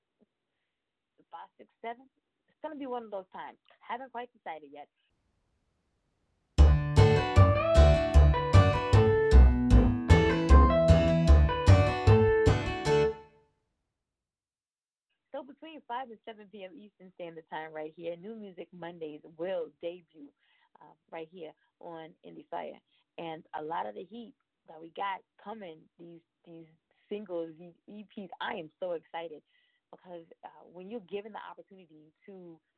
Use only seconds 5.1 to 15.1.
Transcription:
6.58 upright bass D2, steel-string acoustic guitar D3
6.78 muted upright bass stroke
6.96 upright bass A2, steel-string acoustic guitar D3 A3 D4 F#4, clean electric guitar A4
7.16 steel-string acoustic guitar D4 F#4, clean electric guitar B4, muted upright bass stroke
7.36 upright bass F#2, steel-string acoustic guitar A2, clean electric guitar D5
7.56 clean electric guitar E5, muted upright bass stroke
7.74 upright bass D2, steel-string acoustic guitar D3 A3 D4 F#4
7.94 steel-string acoustic guitar D4 F#4
8.14 upright bass D2, steel-string acoustic guitar D3
8.34 clean electric guitar B4, muted upright bass stroke
8.53 upright bass F#2, steel-string acoustic guitar D3 A3 D4 F#4, clean electric guitar D5
8.73 steel-string acoustic guitar D4 F#4, clean electric guitar B4, muted upright bass stroke
8.93 upright bass A2, steel-string acoustic guitar C#3, clean electric guitar A4
9.13 muted upright bass stroke
9.31 upright bass B1, steel-string acoustic guitar B2
9.51 muted upright bass stroke
9.70 upright bass A1, steel-string acoustic guitar A2
9.90 muted upright bass stroke
10.09 upright bass E2, steel-string acoustic guitar E3 G3 C#4 E4, clean electric guitar A4
10.29 steel-string acoustic guitar C#4 E4, clean electric guitar B4, muted upright bass stroke
10.49 upright bass C#2, steel-string acoustic guitar E2, clean electric guitar C5
10.69 clean electric guitar E5, muted upright bass stroke
10.88 upright bass E2, steel-string acoustic guitar E3 G3 C#4 E4
11.08 steel-string acoustic guitar C#4 E4, muted upright bass stroke
11.27 upright bass D2, steel-string acoustic guitar D3
11.48 clean electric guitar B4, muted upright bass stroke
11.66 upright bass F#2, steel-string acoustic guitar D3 A3 D4 F#4, clean electric guitar D5
11.86 steel-string acoustic guitar D4 F#4, clean electric guitar B4, muted upright bass stroke
12.07 upright bass A2, steel-string acoustic guitar A2, clean electric guitar A4
12.27 muted upright bass stroke
12.46 upright bass B2, steel-string acoustic guitar D3 A3 D4 F#4
12.66 steel-string acoustic guitar D4 F#4, muted upright bass stroke
12.85 upright bass D2, steel-string acoustic guitar D3 A3 D4 F#4, clean electric guitar A4

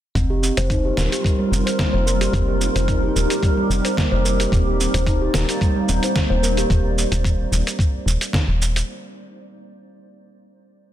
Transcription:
0.14 fm bass F1, ambient pad G3 D#4 F4 A#4, steel tongue drum C4, kick, closed hi-hat, cabasa
0.30 steel tongue drum G4
0.43 steel tongue drum C4, cabasa
0.57 fm bass F1, steel tongue drum C5, closed hi-hat, cabasa
0.70 steel tongue drum D#4, kick, closed hi-hat, cabasa
0.85 steel tongue drum G4
0.97 fm bass D#1, snare, cabasa
1.12 steel tongue drum G4, closed hi-hat, cabasa
1.24 steel tongue drum G3, kick, closed hi-hat, cabasa
1.39 steel tongue drum G3
1.52 fm bass F1, steel tongue drum C4, cabasa
1.66 steel tongue drum C5, closed hi-hat, cabasa
1.78 steel tongue drum A#3, kick, snare, closed hi-hat, cabasa
1.93 fm bass F1, steel tongue drum C5
2.06 steel tongue drum A#4, cabasa
2.21 steel tongue drum G4, closed hi-hat, cabasa
2.33 fm bass F1, steel tongue drum C4, ambient pad G4, kick, closed hi-hat, cabasa
2.48 steel tongue drum G4
2.61 steel tongue drum C4, cabasa
2.76 fm bass F1, steel tongue drum C5, closed hi-hat, cabasa
2.88 steel tongue drum D#4, kick, closed hi-hat, cabasa
3.03 steel tongue drum G4
3.16 fm bass D#1, steel tongue drum A#4, cabasa
3.30 steel tongue drum G4, closed hi-hat, cabasa
3.43 steel tongue drum G3, kick, closed hi-hat, cabasa
3.57 steel tongue drum G3
3.70 fm bass F1, steel tongue drum C4, cabasa
3.85 steel tongue drum C5, closed hi-hat, cabasa
3.97 steel tongue drum A#3, kick, snare, closed hi-hat, cabasa
4.12 fm bass F1, steel tongue drum C5
4.25 steel tongue drum A#4, cabasa
4.40 steel tongue drum G4, closed hi-hat, cabasa
4.51 fm bass D#1, ambient pad A#3 D#4 C5 D5, steel tongue drum C4, kick, closed hi-hat, cabasa
4.67 steel tongue drum G4
4.80 steel tongue drum C4, cabasa
4.94 fm bass D#1, steel tongue drum C5, closed hi-hat, cabasa
5.07 steel tongue drum D#4, kick, closed hi-hat, cabasa
5.22 steel tongue drum G4
5.34 fm bass D#1, steel tongue drum A#4, snare, cabasa
5.49 steel tongue drum G4, closed hi-hat, cabasa
5.61 steel tongue drum G3, kick, closed hi-hat, cabasa
5.76 steel tongue drum G3
5.89 fm bass D#1, steel tongue drum C4, cabasa
6.03 steel tongue drum C5, closed hi-hat, cabasa
6.16 steel tongue drum A#3, kick, snare, closed hi-hat, cabasa
6.30 fm bass D#1, steel tongue drum C5
6.43 steel tongue drum A#4, cabasa
6.57 steel tongue drum G4, closed hi-hat, cabasa
6.70 fm bass D#1, kick, closed hi-hat, cabasa
6.98 cabasa
7.12 fm bass D#1, closed hi-hat, cabasa
7.24 kick, closed hi-hat, cabasa
7.52 fm bass D#1, cabasa
7.67 closed hi-hat, cabasa
7.79 kick, closed hi-hat, cabasa
8.06 fm bass D#1, cabasa
8.21 closed hi-hat, cabasa
8.33 kick, snare, closed hi-hat, cabasa
8.48 fm bass D#1
8.62 cabasa
8.76 closed hi-hat, cabasa

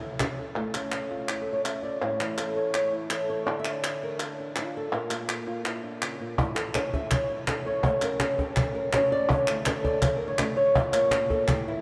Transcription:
Already playing: nylon-string guitar A2 E4 A4
0.03 cajon slap
0.20 nylon-string guitar C#4, cajon slap, clap
0.39 nylon-string guitar A4
0.56 nylon-string guitar A3, clap
0.74 nylon-string guitar C#4, clap
0.92 nylon-string guitar A4, clap
1.11 nylon-string guitar F4
1.29 nylon-string guitar E4, clap
1.41 nylon-string guitar A4
1.53 nylon-string guitar C#5
1.65 nylon-string guitar C#4 E5, clap
1.83 nylon-string guitar D5
2.01 nylon-string guitar A2 C#5, clap
2.20 nylon-string guitar E3 E4, clap
2.38 nylon-string guitar A4, clap
2.56 nylon-string guitar C#5
2.74 nylon-string guitar C#5, clap
2.93 nylon-string guitar E4
3.10 nylon-string guitar E3 A4, clap
3.30 nylon-string guitar C#5
3.46 nylon-string guitar D3 D5, clap
3.59 nylon-string guitar E5
3.65 nylon-string guitar D4, clap
3.73 nylon-string guitar D5
3.84 nylon-string guitar C#5, clap
4.03 nylon-string guitar A#4
4.20 nylon-string guitar A4, clap
4.40 nylon-string guitar D4
4.56 nylon-string guitar D4 F4, clap
4.77 nylon-string guitar A4
4.92 nylon-string guitar A#2 A#4, clap
5.10 nylon-string guitar A#3, clap
5.29 clap
5.47 nylon-string guitar F4
5.64 nylon-string guitar E4, clap
5.83 nylon-string guitar D4
6.02 nylon-string guitar C#3, clap
6.20 nylon-string guitar A#2
6.38 nylon-string guitar A2 E4, cajon bass, clap
6.55 nylon-string guitar E3 A4, clap
6.74 nylon-string guitar C#5, cajon slap, clap
6.94 nylon-string guitar E5, cajon bass, cajon slap
7.11 nylon-string guitar C#5, cajon bass, clap
7.29 nylon-string guitar E4, cajon slap
7.48 nylon-string guitar E3 A4, cajon slap, clap
7.66 nylon-string guitar C#5
7.84 nylon-string guitar A3 C#5, cajon bass, clap
8.02 nylon-string guitar C#4 A#4, cajon slap, clap
8.20 nylon-string guitar A4, cajon slap, clap
8.39 nylon-string guitar G4, cajon bass, cajon slap
8.56 nylon-string guitar A4, cajon bass, clap
8.75 nylon-string guitar A#4, cajon slap
8.93 nylon-string guitar C#4 C#5, cajon slap, clap
9.12 nylon-string guitar D5
9.29 nylon-string guitar D3 C#5, cajon bass, clap
9.47 nylon-string guitar A3 E4, clap
9.66 nylon-string guitar A4, cajon slap, clap
9.84 nylon-string guitar D5, cajon bass, cajon slap
10.02 nylon-string guitar C#5, cajon bass, clap
10.16 nylon-string guitar A#4
10.21 nylon-string guitar D4, cajon slap
10.28 nylon-string guitar C#5
10.38 nylon-string guitar A3 D5, cajon slap, clap
10.57 nylon-string guitar C#5
10.75 nylon-string guitar A#2 D5, cajon bass, clap
10.92 nylon-string guitar A#3 C#5, cajon slap, clap
11.11 nylon-string guitar A#4, cajon slap, clap
11.30 nylon-string guitar A4, cajon bass, cajon slap
11.48 nylon-string guitar A2 G4, cajon bass, clap
11.67 nylon-string guitar E3 E4, cajon slap

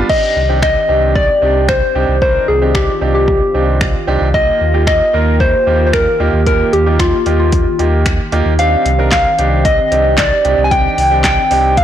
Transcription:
0.09 analog synth pad D#3 C4 G4, grand piano C4 D4 D#4 G4, soft synth lead D#5, kick, crash
0.36 sub bass C2
0.49 grand piano C4 D4 D#4 G4
0.62 soft synth lead D#5, finger snap, kick
0.89 sub bass C2, grand piano C4 D4 D#4 G4
1.15 soft synth lead D5, kick
1.42 sub bass C2, grand piano C4 D4 D#4 G4
1.69 soft synth lead C5, finger snap, kick
1.95 sub bass C2, grand piano C4 D4 D#4 G4
2.08 sub bass C2
2.22 grand piano C4 D4 D#4 A#4, analog synth pad F4, soft synth lead C5, kick
2.48 sub bass C2, soft synth lead G#4
2.62 grand piano C4 D4 D#4 G4
2.75 soft synth lead G4, finger snap, kick
3.01 sub bass C2, grand piano C4 D4 D#4 G4
3.15 soft synth lead G4
3.28 kick
3.54 sub bass C2, grand piano C4 D4 D#4 G4
3.81 finger snap, kick
4.07 sub bass C2, grand piano C4 D4 D#4 G4
4.21 sub bass C2
4.34 grand piano A#3 F4 G4, analog synth pad A#3 G4, soft synth lead D#5, kick
4.61 sub bass D#2
4.74 grand piano A#3 D#4 F4 G4
4.87 soft synth lead D#5, finger snap, kick
5.13 sub bass D#2, grand piano A#3 D#4 F4 A#4
5.40 soft synth lead C5, kick
5.67 sub bass D#2, grand piano A#3 D#4 F4 G4
5.87 soft synth lead C5
5.93 soft synth lead A#4, finger snap, kick
6.20 sub bass D#2, grand piano A#3 D#4 F4 G4
6.33 sub bass D#2
6.46 grand piano A#3 D#4 F4 G4, soft synth lead A#4, kick, closed hi-hat
6.73 sub bass D#2, soft synth lead G4, closed hi-hat
6.86 grand piano A#3 D#4 F4 G4
6.99 soft synth lead F4, finger snap, kick, closed hi-hat
7.26 sub bass D#2, grand piano A#3 D#4 F4 G4, closed hi-hat
7.40 soft synth lead F4
7.52 kick, closed hi-hat
7.79 sub bass D#2, grand piano A#3 D#4 F4 G4, closed hi-hat
8.06 finger snap, kick, closed hi-hat
8.32 sub bass D#2, grand piano A#3 D#4 F4 G4, closed hi-hat
8.46 sub bass D#2
8.59 grand piano C4 D4 D#4 G4, analog synth pad C4, soft synth lead F5, closed hi-hat
8.85 sub bass C2, closed hi-hat
8.99 grand piano C4 D4 D#4 A#4
9.12 soft synth lead F5, kick, snare, clap, closed hi-hat
9.38 sub bass C2, grand piano C4 D4 D#4 G4, closed hi-hat
9.65 soft synth lead D#5, kick, closed hi-hat
9.91 sub bass C2, grand piano C4 D4 D#4 G4, closed hi-hat
10.18 soft synth lead D5, kick, snare, clap, closed hi-hat
10.44 sub bass C2, grand piano C4 D4 D#4 G4, closed hi-hat
10.58 sub bass C2
10.64 soft synth lead G#5
10.71 grand piano C4 D4 D#4 G4, soft synth lead G5, kick, closed hi-hat
10.98 sub bass C2, open hi-hat
11.11 grand piano C4 D4 D#4 G4
11.24 soft synth lead G5, kick, snare, clap, closed hi-hat
11.51 sub bass C2, grand piano C4 D4 D#4 G4, open hi-hat
11.77 soft synth lead F5, kick, closed hi-hat

